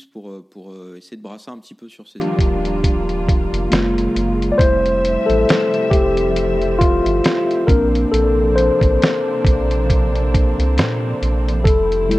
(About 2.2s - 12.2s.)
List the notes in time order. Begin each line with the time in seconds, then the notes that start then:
Already playing: D#3 F3 G3 A#3 D4 F4 G4
2.21 closed hi-hat
2.39 D#1, kick, closed hi-hat
2.65 closed hi-hat
2.84 kick, closed hi-hat
3.09 closed hi-hat
3.29 kick, closed hi-hat
3.52 F1, closed hi-hat
3.70 F#1 C#3 F#3 G#3 A#3 F4, snare, closed hi-hat
3.98 closed hi-hat
4.15 F#1, closed hi-hat
4.42 closed hi-hat
4.52 D5
4.58 F1 C3 F3 G3 A3 C4 E4 C5 E5, kick, closed hi-hat
4.86 closed hi-hat
5.05 closed hi-hat
5.26 A1 A4, closed hi-hat
5.49 snare, closed hi-hat
5.74 closed hi-hat
5.90 F1 G4, kick, closed hi-hat
6.17 closed hi-hat
6.36 closed hi-hat
6.62 closed hi-hat
6.79 F4, kick, closed hi-hat
7.05 G1, closed hi-hat
7.24 snare, closed hi-hat
7.51 closed hi-hat
7.67 A#1 C3 F3 A#3 C4 D4 A#4, kick, closed hi-hat
7.95 closed hi-hat
8.12 A#1 A4, closed hi-hat
8.56 C5, closed hi-hat
8.81 A1, kick, closed hi-hat
9.02 snare, closed hi-hat
9.45 A#1, kick, closed hi-hat
9.71 closed hi-hat
9.90 kick, closed hi-hat
10.15 closed hi-hat
10.34 kick, closed hi-hat
10.58 C2, closed hi-hat
10.77 A#2, snare, closed hi-hat
11.22 A#1, closed hi-hat
11.49 closed hi-hat
11.64 F1 C3 F3 G3 E4 A4, kick, closed hi-hat
11.92 closed hi-hat
12.09 G3 A3 E4, closed hi-hat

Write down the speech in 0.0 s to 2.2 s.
pour, pour essayer de brasser un petit peu sur ces